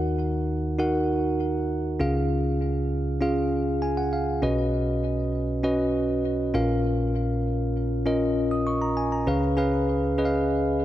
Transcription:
Already playing: D#2 D#3 D#4 F#4 A#4 F#5
0.79 D#4 F#4 A#4 F#5
2.00 C#2 C#3 C#4 F4 G#4 F5
3.21 C#4 F4 G#4 F5
3.82 G#5
3.97 F#5
4.13 F5
4.42 B1 B2 C#4 F#4 B4 D#5
5.63 C#4 F#4 B4 D#5
6.54 A#1 A#2 C#4 F4 A#4 F5
8.06 C#4 F4 A#4 D#5
8.51 D#6
8.67 C#6
8.82 A#5
8.97 G#5
9.12 A#5
9.27 C#2 C#3 C#4 G#4 B4 F5
9.57 C#4 G#4 B4 F5
10.18 C#4 G#4 B4 D#5
10.25 F5

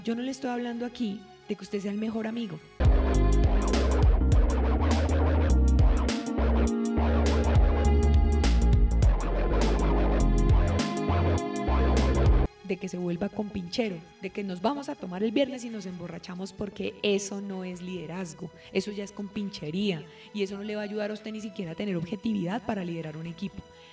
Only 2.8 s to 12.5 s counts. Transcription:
Already playing: C2 C3 G#3 F4
2.85 C4 D#4 F4 G#4, kick
3.14 G#1 C4 D#4 F4 G#4, closed hi-hat
3.32 closed hi-hat
3.44 G#1, kick
3.62 closed hi-hat
3.68 closed hi-hat
3.73 C2 C4 D#4 F4 G#4, snare
3.91 C4 D#4 F4 G#4, closed hi-hat
4.03 kick
4.21 C2 C4 D4 D#4 A#4
4.32 C2 A#3, kick, closed hi-hat
4.50 closed hi-hat
4.79 D#2 C4 D4 D#4 A#4
4.91 snare, closed hi-hat
5.09 D#2, closed hi-hat
5.20 C4 D4 D#4 A#4
5.50 C2 C4 D4 D#4 A#4, closed hi-hat
5.68 closed hi-hat
5.79 C2, kick
5.97 closed hi-hat
6.09 C4 D4 D#4 A#4, snare, closed hi-hat
6.26 C4 D4 D#4 A#4, closed hi-hat
6.38 C2
6.56 A#3 D4 F4 G#4
6.67 G#4, closed hi-hat
6.85 closed hi-hat
6.97 D2
7.15 A#3 D4 F4 G#4
7.26 snare, closed hi-hat
7.44 D2, closed hi-hat
7.55 A#3 D4 F4 G#4, kick
7.85 D2 A#3 D4 F4 G#4, closed hi-hat
8.03 D2, closed hi-hat
8.14 A#3 D4 F4 G#4, kick
8.32 A#3 D4 F4 G4, closed hi-hat
8.44 A#1, snare, closed hi-hat
8.61 A#1, closed hi-hat
8.73 A#3 D4 F4 G#4, kick
8.91 A#1, closed hi-hat
9.02 F1 D#3 G#3 F4, kick, closed hi-hat
9.20 closed hi-hat
9.50 G#1 C4 D#4 F4 G#4
9.61 snare, closed hi-hat
9.79 G#1, closed hi-hat
9.90 C4 D#4 F4 G#4
10.20 F1 C4 D#4 F4 G#4, closed hi-hat
10.38 closed hi-hat
10.49 F2, kick
10.68 closed hi-hat
10.79 C4 D#4 F4 G#4, snare, closed hi-hat
10.97 C4 D#4 F4 G#4, closed hi-hat
11.08 F2
11.26 C4 D#4 F4 G#4
11.38 C3 G#3, closed hi-hat
11.56 closed hi-hat
11.67 C2
11.85 C4 D#4 F4 G#4
11.97 snare, closed hi-hat
12.14 C2, closed hi-hat
12.26 C4 D#4 F4 G#4, kick

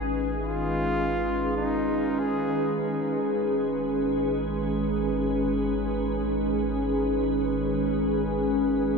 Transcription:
Already playing: G#1 D#3 G#3 C#4 D#4 G#4 B4
0.38 F4
1.57 D#4
2.19 G#4
2.77 G#1

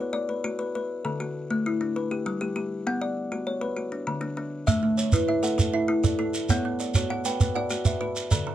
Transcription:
Already playing: C#5
0.00 B4
0.13 D5
0.29 B4
0.44 F#4
0.59 B4
0.75 B4
1.05 D3 A4
1.20 F#4
1.50 A3
1.66 E4
1.81 D4
1.96 B4
2.11 G4
2.26 G3
2.41 G4
2.56 G4
2.87 B3 F#5
3.02 D5
3.32 F#4
3.47 C#5
3.61 B4
3.77 F#4
3.92 D4
4.07 D3
4.21 D4
4.37 D4
4.67 A3 E5, shekere
4.83 A3
4.98 C#5, shekere
5.12 E4 B4, shekere
5.28 E4 E5
5.43 A4 F#5, shekere
5.58 A4, shekere
5.74 E4 E5
5.88 E4
6.04 A4 D5, shekere
6.19 E4 A4
6.34 shekere
6.49 B3 C#5 F#5, shekere
6.65 B3
6.80 D5, shekere
6.94 F#4 C#5, shekere
7.10 F#4 F#5
7.25 B4 G5, shekere
7.40 B4, shekere
7.55 F#4 D5 F#5
7.70 F#4, shekere
7.85 B4 E5, shekere
8.01 F#4 B4
8.16 shekere
8.31 D3 A4 D5, shekere
8.47 D3

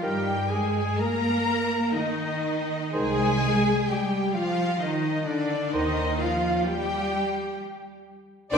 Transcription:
0.01 G2 D#3 G3 G4 A#4 G5
0.49 G#3 G#4 G#5
0.97 A#3 A#4 A#5
1.02 A#3
1.92 D#3 D#4 D#5
2.92 C2 D#3 G#3 G#4 C5 G#5
3.88 G3 G4 G5
4.34 F3 F4 F5
4.79 D#3 D#4 D#5
5.24 D3 D4 D5
5.28 D4
5.70 D#3 D#4 C5 D#5
5.74 D#2 D#3 D#4 D#5
6.18 F3 F4 F5
6.65 G3 G4 G5
8.50 C2 D#3 D4 C5 D5 D6

